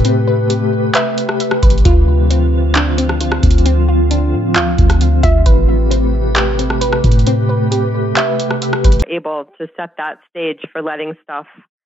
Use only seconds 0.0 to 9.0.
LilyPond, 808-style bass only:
\new Staff \with { instrumentName = "808-style bass" } { \clef bass \time 4/4 \key a \minor \tempo 4 = 133 a,2 r4. a,,8 | d,2.~ d,8 d,8~ | d,4. a,8 d,8 d,4 d,8 | a,,2.~ a,,8 a,8~ |
a,2 r4. a,,8 | }